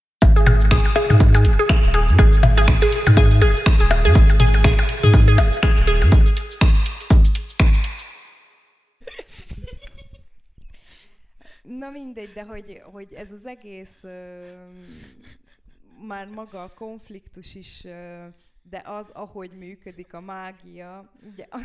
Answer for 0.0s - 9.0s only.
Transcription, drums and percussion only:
0.22 kick, percussion blips, shaker
0.36 shaker
0.46 closed hi-hat, mid tom, percussion blips
0.61 shaker
0.71 finger snap, kick, mid tom, shaker
0.85 percussion blips, shaker
0.96 closed hi-hat, percussion blips
1.10 closed hi-hat, mid tom, percussion blips, shaker
1.20 kick, shaker
1.35 closed hi-hat, percussion blips, shaker
1.45 closed hi-hat
1.59 shaker
1.69 finger snap, kick, percussion blips, shaker
1.84 shaker
1.94 closed hi-hat, percussion blips
2.08 shaker
2.19 kick, percussion blips, shaker
2.33 shaker
2.43 closed hi-hat, mid tom, percussion blips
2.57 percussion blips, shaker
2.68 finger snap, kick, mid tom, shaker
2.82 percussion blips, shaker
2.92 closed hi-hat
3.07 closed hi-hat, mid tom, percussion blips, shaker
3.17 kick, percussion blips, shaker
3.31 closed hi-hat, shaker
3.42 closed hi-hat, percussion blips
3.56 shaker
3.66 finger snap, kick, percussion blips, shaker
3.81 shaker
3.91 closed hi-hat, percussion blips
4.05 shaker
4.15 kick, shaker
4.30 percussion blips, shaker
4.40 closed hi-hat, mid tom
4.54 percussion blips, shaker
4.64 finger snap, kick, mid tom, percussion blips, shaker
4.79 percussion blips, shaker
4.89 closed hi-hat
5.03 closed hi-hat, mid tom, shaker
5.13 kick, percussion blips, shaker
5.28 closed hi-hat, shaker
5.38 closed hi-hat, percussion blips
5.53 shaker
5.63 finger snap, kick, percussion blips, shaker
5.77 shaker
5.87 closed hi-hat
6.02 percussion blips, shaker
6.12 kick, shaker
6.26 shaker
6.37 closed hi-hat
6.51 shaker
6.61 finger snap, kick, shaker
6.76 shaker
6.86 closed hi-hat
7.00 closed hi-hat, shaker
7.10 kick, shaker
7.25 closed hi-hat, shaker
7.35 closed hi-hat
7.49 shaker
7.60 finger snap, kick, shaker
7.74 shaker
7.84 closed hi-hat
7.99 shaker

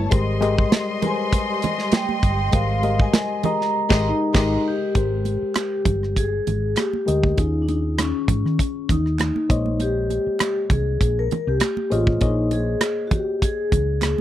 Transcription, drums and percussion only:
0.11 kick, closed hi-hat, muted conga
0.42 closed hi-hat, muted conga
0.58 kick
0.72 snare, closed hi-hat, high conga
1.02 closed hi-hat, low conga
1.33 kick, closed hi-hat, muted conga
1.62 closed hi-hat, muted conga, low conga
1.78 snare
1.92 snare, closed hi-hat, high conga
2.09 high conga
2.23 kick, closed hi-hat
2.52 kick, closed hi-hat, muted conga
2.83 closed hi-hat, muted conga
3.00 kick
3.14 snare, closed hi-hat, high conga
3.43 closed hi-hat, low conga
3.61 snare
3.90 kick, snare, crash
4.34 kick, snare, crash
4.95 kick, closed hi-hat, muted conga
5.25 closed hi-hat, muted conga
5.55 cross-stick, clap, closed hi-hat, high conga
5.85 kick, closed hi-hat, low conga
6.03 cross-stick
6.16 kick, closed hi-hat, muted conga
6.47 closed hi-hat, muted conga, low conga
6.76 cross-stick, clap, closed hi-hat, high conga
6.93 high conga
7.08 closed hi-hat
7.23 kick, high conga
7.38 kick, closed hi-hat, muted conga
7.68 closed hi-hat, muted conga
7.99 cross-stick, clap, closed hi-hat, high conga
8.28 kick, closed hi-hat, low conga
8.46 cross-stick
8.59 kick, closed hi-hat
8.89 kick, closed hi-hat, muted conga, low conga
9.06 cross-stick
9.19 cross-stick, clap, closed hi-hat, high conga
9.36 high conga
9.50 kick, closed hi-hat
9.66 high conga
9.80 closed hi-hat, muted conga
10.10 closed hi-hat, muted conga
10.40 cross-stick, clap, closed hi-hat, high conga
10.70 kick, closed hi-hat, low conga
11.01 kick, closed hi-hat, muted conga
11.31 closed hi-hat, muted conga, low conga
11.60 cross-stick, clap, closed hi-hat, high conga
11.77 high conga
11.92 closed hi-hat
12.07 kick, high conga
12.21 kick, closed hi-hat, muted conga
12.51 closed hi-hat, muted conga
12.81 cross-stick, clap, closed hi-hat, high conga
13.11 kick, closed hi-hat, low conga
13.42 kick, closed hi-hat, muted conga
13.72 kick, closed hi-hat, muted conga, low conga
14.02 cross-stick, clap, closed hi-hat, high conga

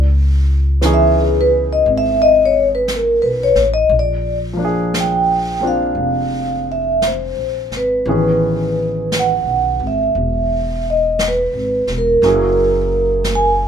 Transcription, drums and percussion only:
0.82 brush sweep, snare, hi-hat pedal
1.85 brush sweep
2.88 brush sweep, snare, hi-hat pedal
3.56 snare
3.91 brush sweep
4.94 brush sweep, snare, hi-hat pedal
5.98 brush sweep
7.02 brush sweep, snare, hi-hat pedal
7.72 snare
8.06 brush sweep
9.12 brush sweep, snare, hi-hat pedal
10.16 brush sweep
11.19 brush sweep, snare, hi-hat pedal
11.87 snare
12.23 brush sweep, snare
13.24 brush sweep, snare, hi-hat pedal

